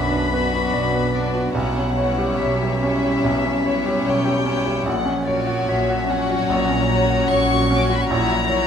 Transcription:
0.00 0.64 B1 soft
0.00 1.55 B1 soft
0.00 0.24 F#2 soft
0.00 0.63 B2 soft
0.00 1.51 F#3 soft
0.00 0.30 B3 soft
0.00 0.12 D4 soft
0.00 0.30 D4 soft
0.00 1.51 D4 soft
0.00 0.31 F#4 soft
0.00 0.53 F#4 soft
0.00 0.30 B4 soft
0.00 0.33 B4 soft
0.00 0.73 D5 soft
0.00 1.11 B5 medium
0.12 0.45 D4 soft
0.31 1.12 B3 soft
0.31 1.12 D4 soft
0.31 1.12 F#4 soft
0.31 1.12 B4 soft
0.31 0.66 B4 soft
0.53 0.86 F#4 soft
0.73 1.45 B1 soft
0.73 1.45 B2 soft
0.73 1.06 D5 soft
0.95 1.27 B4 soft
1.13 1.54 B3 soft
1.13 1.54 D4 soft
1.13 1.47 D4 soft
1.13 1.54 F#4 soft
1.13 1.54 B4 soft
1.13 1.55 D5 soft
1.35 1.55 F#4 soft
1.53 2.29 B1 soft
1.53 3.19 B1 soft
1.53 2.29 B2 soft
1.53 1.94 G3 soft
1.53 4.82 G3 soft
1.53 1.94 C#4 soft
1.53 4.83 C#4 soft
1.53 1.95 E4 soft
1.53 1.95 C#5 soft
1.53 2.38 F#5 medium
1.77 2.10 C#4 soft
1.95 2.79 G3 soft
1.95 2.79 C#4 soft
1.95 2.78 E4 soft
1.95 2.78 C#5 soft
1.95 2.31 C#5 soft
2.18 2.52 G4 soft
2.38 3.13 B1 soft
2.38 3.13 B2 soft
2.38 2.74 C#5 soft
2.38 4.05 E5 medium
2.62 2.95 G4 soft
2.79 3.62 G3 soft
2.79 3.62 C#4 soft
2.79 3.16 C#4 soft
2.79 3.62 E4 soft
2.79 3.62 C#5 soft
3.04 3.36 G4 soft
3.22 3.95 B1 soft
3.22 4.83 B1 soft
3.22 3.96 B2 soft
3.45 3.77 C#4 soft
3.63 4.44 G3 soft
3.63 4.44 C#4 soft
3.63 4.44 E4 soft
3.63 4.44 C#5 soft
3.63 3.98 C#5 soft
3.86 4.18 G4 soft
4.04 4.77 B1 soft
4.04 4.77 B2 soft
4.04 4.39 C#5 soft
4.04 4.86 G5 medium
4.25 4.58 G4 soft
4.45 4.85 G3 soft
4.45 4.85 C#4 soft
4.45 4.78 C#4 soft
4.45 4.86 E4 soft
4.45 4.85 C#5 soft
4.66 4.86 G4 soft
4.86 6.45 A#1 soft
4.86 5.58 A#1 medium
4.86 5.58 A#2 medium
4.86 7.94 F#3 medium
4.86 7.94 C#4 medium
4.86 5.26 F#5 medium
5.05 5.39 C#4 soft
5.26 6.07 F#3 soft
5.26 6.07 C#4 soft
5.26 6.07 F#4 soft
5.26 6.07 C#5 soft
5.26 5.60 C#5 soft
5.26 5.67 D5 medium
5.47 5.80 F#4 soft
5.67 6.39 A#1 soft
5.67 6.40 A#2 soft
5.67 6.01 C#5 soft
5.67 6.09 E5 soft
5.90 6.22 F#4 soft
6.08 6.88 F#3 soft
6.08 6.88 C#4 soft
6.08 6.42 C#4 soft
6.08 6.88 F#4 soft
6.08 6.88 C#5 soft
6.08 6.49 F#5 medium
6.31 6.62 F#4 soft
6.49 7.21 A#1 medium
6.49 8.06 A#1 soft
6.49 7.21 A#2 medium
6.49 7.30 A#5 medium
6.69 7.02 C#4 soft
6.89 7.68 F#3 soft
6.89 7.68 C#4 soft
6.89 7.69 F#4 soft
6.89 7.22 C#5 soft
6.89 7.69 C#5 soft
7.10 7.43 F#4 soft
7.29 8.01 A#1 medium
7.29 8.00 A#2 soft
7.29 7.63 C#5 soft
7.29 7.75 C#6 medium
7.52 7.83 F#4 soft
7.69 8.08 F#3 soft
7.69 8.09 C#4 soft
7.69 8.02 C#4 soft
7.69 8.09 F#4 soft
7.69 8.09 C#5 soft
7.76 7.84 D6 medium
7.83 7.92 C#6 medium
7.90 8.10 F#4 soft
7.90 8.01 B5 medium
8.00 8.09 C#6 medium
8.09 8.67 A#1 medium
8.09 8.67 A#2 medium
8.09 8.48 F#3 soft
8.09 8.67 F#3 medium
8.09 8.48 E4 soft
8.09 8.67 E4 medium
8.09 8.48 F#4 soft
8.09 8.48 C#5 soft
8.09 8.67 A#5 medium
8.30 8.61 E4 soft
8.48 8.67 F#3 soft
8.48 8.67 E4 soft
8.48 8.67 F#4 soft
8.48 8.67 C#5 soft

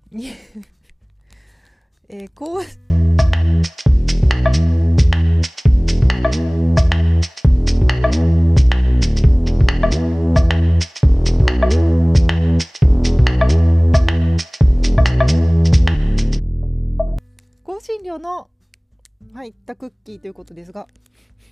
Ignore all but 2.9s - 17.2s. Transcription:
2.90 3.63 E2 medium
3.19 kick loud
3.19 low woodblock medium
3.19 shaker medium
3.33 finger snap loud
3.64 shaker medium
3.78 shaker soft
3.86 4.21 E1 medium
3.86 kick loud
4.08 shaker medium
4.23 4.55 B1 medium
4.23 kick medium
4.31 finger snap loud
4.46 low woodblock medium
4.53 5.42 E2 medium
4.53 shaker medium
4.98 kick loud
4.98 shaker medium
5.13 finger snap loud
5.43 shaker medium
5.58 shaker soft
5.66 6.01 E1 loud
5.66 kick loud
5.88 shaker medium
6.02 6.34 B1 medium
6.02 kick medium
6.10 finger snap loud
6.25 low woodblock medium
6.32 7.21 E2 medium
6.32 shaker medium
6.77 kick loud
6.77 low woodblock medium
6.77 shaker medium
6.92 finger snap loud
7.22 shaker medium
7.37 shaker soft
7.45 7.80 E1 loud
7.45 kick loud
7.67 shaker medium
7.81 8.13 B1 medium
7.81 kick medium
7.90 finger snap loud
8.04 low woodblock medium
8.12 8.58 E2 medium
8.12 shaker medium
8.57 9.03 B1 medium
8.57 kick loud
8.57 shaker medium
8.72 finger snap loud
9.01 9.22 D1 medium
9.01 shaker medium
9.16 shaker soft
9.24 9.92 E1 medium
9.24 kick loud
9.47 shaker soft
9.61 kick medium
9.69 finger snap loud
9.83 low woodblock medium
9.91 10.79 E2 medium
9.91 shaker soft
10.36 kick loud
10.36 low woodblock medium
10.36 shaker soft
10.51 finger snap loud
10.81 shaker soft
10.95 shaker soft
11.03 11.38 E1 loud
11.03 kick loud
11.26 shaker soft
11.40 11.71 B1 medium
11.40 kick medium
11.48 finger snap loud
11.62 low woodblock medium
11.70 12.59 E2 medium
11.70 shaker soft
12.15 kick medium
12.15 shaker soft
12.29 finger snap loud
12.60 shaker medium
12.74 shaker soft
12.82 13.17 E1 loud
12.82 kick loud
13.04 shaker medium
13.19 13.50 B1 medium
13.19 kick medium
13.27 finger snap medium
13.41 low woodblock medium
13.49 14.37 E2 medium
13.49 shaker soft
13.94 kick loud
13.94 low woodblock medium
13.94 shaker medium
14.09 finger snap loud
14.39 shaker medium
14.53 shaker soft
14.61 14.96 E1 loud
14.61 kick loud
14.84 shaker medium
14.98 15.29 B1 medium
14.98 kick medium
14.98 low woodblock soft
15.06 finger snap loud
15.06 shaker soft
15.20 low woodblock medium
15.27 15.94 E2 medium
15.27 shaker medium
15.65 shaker soft
15.73 kick loud
15.73 shaker medium
15.87 finger snap loud
15.94 16.39 D1 medium
16.18 shaker medium
16.32 shaker soft
16.40 17.19 E1 medium
16.63 open hi-hat medium
16.99 low woodblock medium
17.07 open hi-hat medium

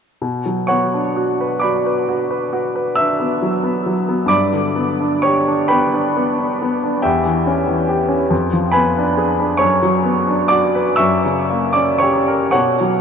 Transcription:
0.22 4.27 B2 soft
0.46 0.83 F#3 soft
0.67 1.07 B3 soft
0.67 1.58 C#5 soft
0.67 1.58 F#5 soft
0.67 1.61 C#6 medium
0.94 1.30 D4 soft
1.16 1.53 F#4 soft
1.41 1.77 B4 soft
1.59 2.94 D5 soft
1.59 2.94 B5 soft
1.59 2.97 D6 soft
1.63 2.00 F#4 soft
1.86 2.22 B4 soft
2.09 2.45 F#4 soft
2.31 2.67 B4 soft
2.53 2.89 F#4 soft
2.75 3.11 B4 soft
2.95 3.34 D4 soft
2.95 4.26 E5 soft
2.95 4.30 E6 medium
3.20 3.55 B3 soft
3.42 3.77 F#3 soft
3.63 3.99 B3 soft
3.86 4.22 F#3 soft
4.09 4.31 B3 soft
4.26 6.99 G2 soft
4.26 5.18 D5 soft
4.26 5.18 B5 soft
4.26 5.22 D6 medium
4.53 4.90 D3 soft
4.76 5.14 B3 soft
5.00 5.38 D4 soft
5.22 5.62 G4 soft
5.22 5.67 C#5 soft
5.22 5.70 C#6 medium
5.48 5.85 D4 soft
5.68 6.08 B3 soft
5.68 7.01 B4 soft
5.68 7.01 G5 soft
5.68 7.04 B5 medium
5.94 6.31 D4 soft
6.17 6.53 B3 soft
6.39 6.75 D4 soft
6.62 6.97 B3 soft
6.84 7.05 D4 soft
7.02 8.27 E2 soft
7.02 7.87 G4 soft
7.02 8.26 E5 soft
7.02 8.30 G5 medium
7.26 7.59 E3 soft
7.47 7.80 C#4 soft
7.67 8.01 E3 soft
7.89 8.23 G4 soft
8.09 8.31 C#4 soft
8.30 9.56 F2 soft
8.53 8.88 F3 soft
8.72 9.10 B3 soft
8.72 9.56 B4 soft
8.72 9.55 G#5 soft
8.72 9.59 B5 medium
8.97 9.31 D4 soft
9.17 9.52 G#4 soft
9.40 9.61 D4 soft
9.57 10.95 F#2 soft
9.57 10.45 C#5 medium
9.57 10.48 C#6 medium
9.82 10.18 F#3 soft
10.04 10.40 B3 soft
10.27 10.65 D4 soft
10.48 10.89 F#4 soft
10.48 10.95 D5 medium
10.48 10.98 D6 medium
10.75 10.99 B4 soft
10.96 12.49 F#2 soft
10.96 11.70 E5 soft
10.96 11.70 C#6 medium
10.96 11.74 E6 medium
11.25 11.65 C#3 soft
11.49 11.90 A#3 soft
11.73 12.17 C#4 soft
11.73 11.98 D5 soft
11.73 12.00 D6 medium
11.98 12.43 G4 soft
11.98 12.49 C#5 soft
11.98 12.50 C#6 medium
12.28 12.54 A#4 soft
12.51 13.01 B2 soft
12.51 13.01 C#5 soft
12.51 13.01 F#5 soft
12.51 13.01 C#6 medium
12.80 13.01 F#3 soft

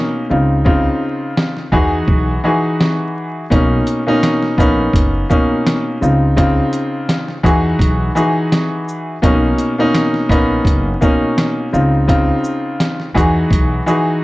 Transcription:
0.00 0.25 B2 medium
0.00 0.25 A#3 medium
0.00 0.25 C#4 medium
0.00 0.25 D#4 loud
0.29 0.86 C#2 loud
0.29 0.63 C#3 medium
0.29 0.63 C4 medium
0.29 0.63 D#4 medium
0.29 0.64 F4 medium
0.65 1.65 C#3 medium
0.65 1.65 C4 medium
0.65 1.65 D#4 medium
0.65 1.65 F4 loud
0.65 kick loud
1.37 snare loud
1.57 snare soft
1.72 2.01 E2 loud
1.72 2.39 E3 medium
1.72 2.39 D#4 medium
1.72 2.39 F#4 medium
1.72 2.40 G#4 loud
1.72 kick medium
2.08 2.36 B1 loud
2.08 kick loud
2.44 3.43 E3 medium
2.44 3.44 D#4 medium
2.44 3.44 F#4 medium
2.44 3.44 G#4 medium
2.81 snare loud
3.50 3.80 B1 loud
3.50 4.01 B2 loud
3.50 4.02 A#3 medium
3.50 4.02 C#4 medium
3.50 4.02 D#4 loud
3.50 kick loud
3.50 closed hi-hat medium
3.87 closed hi-hat soft
3.87 shaker medium
4.06 4.55 B2 medium
4.06 4.55 A#3 medium
4.06 4.55 C#4 medium
4.06 4.55 D#4 loud
4.23 snare loud
4.23 closed hi-hat medium
4.42 snare soft
4.58 4.86 A#1 medium
4.58 5.25 A#3 medium
4.58 5.24 B3 medium
4.58 5.25 C#4 medium
4.58 5.25 D#4 loud
4.58 kick medium
4.58 closed hi-hat soft
4.58 shaker soft
4.93 5.22 F#1 medium
4.93 kick loud
4.93 closed hi-hat loud
5.29 5.96 B2 medium
5.29 5.96 A#3 medium
5.29 5.96 C#4 medium
5.29 5.97 D#4 loud
5.29 kick medium
5.29 shaker medium
5.67 snare loud
5.67 closed hi-hat medium
6.01 6.58 C#2 loud
6.01 6.34 C#3 medium
6.01 6.35 C4 medium
6.01 6.35 D#4 medium
6.01 6.35 F4 medium
6.01 shaker medium
6.36 7.36 C#3 loud
6.36 7.36 C4 medium
6.36 7.37 D#4 medium
6.36 7.37 F4 loud
6.36 kick loud
6.36 closed hi-hat medium
6.73 closed hi-hat soft
6.73 shaker soft
7.09 snare loud
7.09 closed hi-hat medium
7.28 snare soft
7.43 7.72 E2 loud
7.43 8.10 E3 loud
7.43 8.10 D#4 medium
7.43 8.11 F#4 medium
7.43 8.11 G#4 loud
7.43 kick loud
7.43 closed hi-hat soft
7.43 shaker soft
7.79 8.08 B1 loud
7.79 kick loud
7.79 closed hi-hat loud
8.15 9.15 E3 medium
8.15 9.15 D#4 medium
8.15 9.15 F#4 medium
8.15 9.16 G#4 loud
8.15 shaker medium
8.52 snare loud
8.52 closed hi-hat medium
8.88 shaker medium
9.22 9.51 B1 loud
9.22 9.73 B2 loud
9.22 9.73 A#3 medium
9.22 9.74 C#4 medium
9.22 9.74 D#4 loud
9.22 kick loud
9.22 closed hi-hat loud
9.58 closed hi-hat soft
9.58 shaker soft
9.78 10.26 B2 medium
9.78 10.26 A#3 medium
9.78 10.27 C#4 medium
9.78 10.27 D#4 loud
9.94 snare loud
9.94 closed hi-hat medium
10.14 snare soft
10.29 10.58 A#1 loud
10.29 10.96 A#3 medium
10.29 10.96 B3 loud
10.29 10.96 C#4 medium
10.29 10.97 D#4 loud
10.29 kick medium
10.29 closed hi-hat medium
10.29 shaker medium
10.65 10.93 F#1 medium
10.65 kick loud
10.65 closed hi-hat medium
11.01 11.67 B2 medium
11.01 11.68 A#3 medium
11.01 11.68 C#4 medium
11.01 11.68 D#4 loud
11.01 kick medium
11.01 shaker medium
11.38 snare loud
11.38 closed hi-hat medium
11.72 12.29 C#2 loud
11.72 12.06 C#3 medium
11.72 12.06 C4 medium
11.72 12.06 D#4 medium
11.72 12.07 F4 medium
11.72 shaker medium
12.08 13.08 C#3 medium
12.08 13.08 C4 medium
12.08 13.08 D#4 medium
12.08 13.08 F4 loud
12.08 kick loud
12.08 closed hi-hat medium
12.44 shaker medium
12.80 snare loud
12.80 closed hi-hat medium
13.00 snare soft
13.14 13.44 E2 loud
13.14 13.81 E3 loud
13.14 13.82 D#4 medium
13.14 13.82 F#4 medium
13.14 13.82 G#4 loud
13.14 kick medium
13.14 closed hi-hat soft
13.14 shaker soft
13.51 13.79 B1 loud
13.51 kick loud
13.51 closed hi-hat medium
13.86 14.23 E3 medium
13.86 14.23 D#4 medium
13.86 14.23 F#4 medium
13.86 14.23 G#4 loud
13.86 shaker medium

